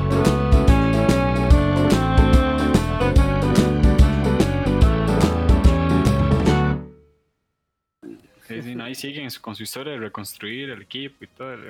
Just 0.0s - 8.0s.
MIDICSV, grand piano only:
0, 0, Header, 1, 2, 480
1, 0, Start_track
1, 0, Key_signature, 2, "major"
1, 0, Tempo, 413223
1, 1754, Time_signature, 4, 2, 24, 8
1, 9321, End_track
2, 0, Start_track
2, 0, Title_t, "Grand piano"
2, 0, Program_c, 0, 0
2, 118, Note_on_c, 0, 64, 73
2, 119, Note_on_c, 0, 61, 69
2, 119, Note_on_c, 0, 73, 81
2, 123, Note_on_c, 0, 66, 66
2, 126, Note_on_c, 0, 57, 77
2, 191, Note_off_c, 0, 57, 0
2, 191, Note_off_c, 0, 64, 0
2, 192, Note_off_c, 0, 61, 0
2, 193, Note_off_c, 0, 73, 0
2, 195, Note_off_c, 0, 66, 0
2, 209, Note_on_c, 0, 57, 77
2, 209, Note_on_c, 0, 61, 68
2, 209, Note_on_c, 0, 64, 67
2, 212, Note_on_c, 0, 66, 69
2, 214, Note_on_c, 0, 69, 85
2, 380, Note_off_c, 0, 57, 0
2, 380, Note_off_c, 0, 61, 0
2, 380, Note_off_c, 0, 64, 0
2, 381, Note_off_c, 0, 66, 0
2, 382, Note_off_c, 0, 69, 0
2, 604, Note_on_c, 0, 61, 80
2, 604, Note_on_c, 0, 64, 72
2, 605, Note_on_c, 0, 66, 72
2, 605, Note_on_c, 0, 76, 94
2, 606, Note_on_c, 0, 57, 82
2, 744, Note_off_c, 0, 61, 0
2, 744, Note_off_c, 0, 64, 0
2, 744, Note_off_c, 0, 66, 0
2, 744, Note_off_c, 0, 76, 0
2, 745, Note_off_c, 0, 57, 0
2, 789, Note_on_c, 0, 45, 68
2, 1090, Note_on_c, 0, 61, 78
2, 1090, Note_on_c, 0, 64, 83
2, 1092, Note_on_c, 0, 57, 76
2, 1092, Note_on_c, 0, 67, 72
2, 1093, Note_on_c, 0, 73, 90
2, 1226, Note_off_c, 0, 61, 0
2, 1226, Note_off_c, 0, 64, 0
2, 1227, Note_off_c, 0, 57, 0
2, 1228, Note_off_c, 0, 67, 0
2, 1228, Note_off_c, 0, 73, 0
2, 1522, Note_off_c, 0, 45, 0
2, 1566, Note_on_c, 0, 57, 74
2, 1568, Note_on_c, 0, 73, 82
2, 1570, Note_on_c, 0, 64, 67
2, 1570, Note_on_c, 0, 67, 67
2, 1571, Note_on_c, 0, 61, 66
2, 1705, Note_off_c, 0, 57, 0
2, 1705, Note_off_c, 0, 73, 0
2, 1706, Note_off_c, 0, 64, 0
2, 1707, Note_off_c, 0, 61, 0
2, 1707, Note_off_c, 0, 67, 0
2, 2047, Note_on_c, 0, 57, 73
2, 2047, Note_on_c, 0, 60, 69
2, 2047, Note_on_c, 0, 72, 81
2, 2049, Note_on_c, 0, 66, 77
2, 2052, Note_on_c, 0, 62, 73
2, 2117, Note_off_c, 0, 57, 0
2, 2117, Note_off_c, 0, 60, 0
2, 2117, Note_off_c, 0, 72, 0
2, 2118, Note_off_c, 0, 66, 0
2, 2119, Note_off_c, 0, 62, 0
2, 2143, Note_on_c, 0, 57, 74
2, 2143, Note_on_c, 0, 60, 67
2, 2143, Note_on_c, 0, 69, 90
2, 2146, Note_on_c, 0, 62, 72
2, 2146, Note_on_c, 0, 66, 71
2, 2307, Note_off_c, 0, 57, 0
2, 2307, Note_off_c, 0, 60, 0
2, 2307, Note_off_c, 0, 69, 0
2, 2308, Note_off_c, 0, 62, 0
2, 2308, Note_off_c, 0, 66, 0
2, 2537, Note_on_c, 0, 66, 72
2, 2538, Note_on_c, 0, 62, 81
2, 2539, Note_on_c, 0, 60, 76
2, 2539, Note_on_c, 0, 69, 89
2, 2541, Note_on_c, 0, 57, 84
2, 2670, Note_off_c, 0, 66, 0
2, 2671, Note_off_c, 0, 60, 0
2, 2671, Note_off_c, 0, 62, 0
2, 2671, Note_off_c, 0, 69, 0
2, 2672, Note_off_c, 0, 57, 0
2, 2720, Note_on_c, 0, 50, 69
2, 3020, Note_on_c, 0, 62, 85
2, 3021, Note_on_c, 0, 57, 98
2, 3021, Note_on_c, 0, 60, 84
2, 3021, Note_on_c, 0, 66, 89
2, 3023, Note_on_c, 0, 72, 101
2, 3152, Note_off_c, 0, 57, 0
2, 3152, Note_off_c, 0, 60, 0
2, 3152, Note_off_c, 0, 62, 0
2, 3152, Note_off_c, 0, 66, 0
2, 3153, Note_off_c, 0, 72, 0
2, 3448, Note_off_c, 0, 50, 0
2, 3501, Note_on_c, 0, 57, 73
2, 3501, Note_on_c, 0, 60, 67
2, 3502, Note_on_c, 0, 62, 75
2, 3502, Note_on_c, 0, 72, 86
2, 3505, Note_on_c, 0, 66, 61
2, 3632, Note_off_c, 0, 57, 0
2, 3632, Note_off_c, 0, 60, 0
2, 3633, Note_off_c, 0, 62, 0
2, 3633, Note_off_c, 0, 72, 0
2, 3634, Note_off_c, 0, 66, 0
2, 3692, Note_on_c, 0, 43, 76
2, 3979, Note_on_c, 0, 59, 70
2, 3982, Note_on_c, 0, 62, 73
2, 3983, Note_on_c, 0, 71, 82
2, 3984, Note_on_c, 0, 55, 76
2, 3985, Note_on_c, 0, 66, 68
2, 4043, Note_off_c, 0, 59, 0
2, 4045, Note_off_c, 0, 62, 0
2, 4045, Note_off_c, 0, 71, 0
2, 4046, Note_off_c, 0, 55, 0
2, 4046, Note_off_c, 0, 66, 0
2, 4070, Note_on_c, 0, 66, 71
2, 4072, Note_on_c, 0, 55, 84
2, 4072, Note_on_c, 0, 59, 65
2, 4073, Note_on_c, 0, 74, 82
2, 4074, Note_on_c, 0, 62, 73
2, 4230, Note_off_c, 0, 66, 0
2, 4231, Note_off_c, 0, 55, 0
2, 4231, Note_off_c, 0, 59, 0
2, 4232, Note_off_c, 0, 74, 0
2, 4233, Note_off_c, 0, 62, 0
2, 4414, Note_off_c, 0, 43, 0
2, 4462, Note_on_c, 0, 55, 86
2, 4462, Note_on_c, 0, 74, 99
2, 4464, Note_on_c, 0, 62, 79
2, 4465, Note_on_c, 0, 66, 74
2, 4466, Note_on_c, 0, 59, 85
2, 4593, Note_off_c, 0, 55, 0
2, 4593, Note_off_c, 0, 74, 0
2, 4594, Note_off_c, 0, 62, 0
2, 4594, Note_off_c, 0, 66, 0
2, 4595, Note_off_c, 0, 59, 0
2, 4941, Note_on_c, 0, 66, 86
2, 4944, Note_on_c, 0, 59, 75
2, 4945, Note_on_c, 0, 55, 83
2, 4945, Note_on_c, 0, 62, 75
2, 4946, Note_on_c, 0, 69, 97
2, 5072, Note_off_c, 0, 66, 0
2, 5074, Note_off_c, 0, 55, 0
2, 5074, Note_off_c, 0, 59, 0
2, 5074, Note_off_c, 0, 62, 0
2, 5075, Note_off_c, 0, 69, 0
2, 5418, Note_on_c, 0, 62, 68
2, 5420, Note_on_c, 0, 55, 74
2, 5421, Note_on_c, 0, 59, 65
2, 5423, Note_on_c, 0, 71, 83
2, 5425, Note_on_c, 0, 66, 64
2, 5551, Note_off_c, 0, 62, 0
2, 5552, Note_off_c, 0, 55, 0
2, 5553, Note_off_c, 0, 59, 0
2, 5554, Note_off_c, 0, 66, 0
2, 5554, Note_off_c, 0, 71, 0
2, 5594, Note_on_c, 0, 45, 75
2, 5904, Note_on_c, 0, 55, 79
2, 5904, Note_on_c, 0, 61, 73
2, 5906, Note_on_c, 0, 57, 73
2, 5906, Note_on_c, 0, 69, 85
2, 5907, Note_on_c, 0, 64, 68
2, 5966, Note_off_c, 0, 55, 0
2, 5966, Note_off_c, 0, 61, 0
2, 5967, Note_off_c, 0, 57, 0
2, 5967, Note_off_c, 0, 64, 0
2, 5967, Note_off_c, 0, 69, 0
2, 6001, Note_on_c, 0, 55, 80
2, 6003, Note_on_c, 0, 57, 68
2, 6003, Note_on_c, 0, 61, 63
2, 6005, Note_on_c, 0, 69, 78
2, 6006, Note_on_c, 0, 64, 74
2, 6156, Note_off_c, 0, 55, 0
2, 6157, Note_off_c, 0, 57, 0
2, 6157, Note_off_c, 0, 61, 0
2, 6158, Note_off_c, 0, 69, 0
2, 6159, Note_off_c, 0, 64, 0
2, 6325, Note_off_c, 0, 45, 0
2, 6378, Note_on_c, 0, 64, 75
2, 6379, Note_on_c, 0, 55, 86
2, 6379, Note_on_c, 0, 57, 75
2, 6382, Note_on_c, 0, 61, 79
2, 6384, Note_on_c, 0, 69, 84
2, 6511, Note_off_c, 0, 55, 0
2, 6511, Note_off_c, 0, 57, 0
2, 6511, Note_off_c, 0, 64, 0
2, 6513, Note_off_c, 0, 61, 0
2, 6514, Note_off_c, 0, 69, 0
2, 6860, Note_on_c, 0, 66, 87
2, 6861, Note_on_c, 0, 55, 81
2, 6862, Note_on_c, 0, 57, 81
2, 6863, Note_on_c, 0, 64, 81
2, 6865, Note_on_c, 0, 61, 77
2, 6992, Note_off_c, 0, 66, 0
2, 6993, Note_off_c, 0, 55, 0
2, 6993, Note_off_c, 0, 57, 0
2, 6994, Note_off_c, 0, 64, 0
2, 6995, Note_off_c, 0, 61, 0
2, 7325, Note_on_c, 0, 55, 73
2, 7326, Note_on_c, 0, 69, 78
2, 7329, Note_on_c, 0, 64, 64
2, 7331, Note_on_c, 0, 61, 65
2, 7333, Note_on_c, 0, 57, 61
2, 7465, Note_off_c, 0, 55, 0
2, 7465, Note_off_c, 0, 69, 0
2, 7467, Note_off_c, 0, 64, 0
2, 7468, Note_off_c, 0, 61, 0
2, 7469, Note_off_c, 0, 57, 0
2, 7503, Note_on_c, 0, 62, 89
2, 7505, Note_on_c, 0, 38, 97
2, 7505, Note_on_c, 0, 54, 96
2, 7505, Note_on_c, 0, 69, 108
2, 7509, Note_on_c, 0, 59, 91
2, 7785, Note_off_c, 0, 62, 0
2, 7786, Note_off_c, 0, 54, 0
2, 7787, Note_off_c, 0, 38, 0
2, 7787, Note_off_c, 0, 69, 0
2, 7788, Note_off_c, 0, 59, 0
2, 9321, End_track
0, 0, End_of_file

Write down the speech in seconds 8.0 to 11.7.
sí. Sí, sí, no, ahí siguen con su historia de reconstruir el equipo y todo el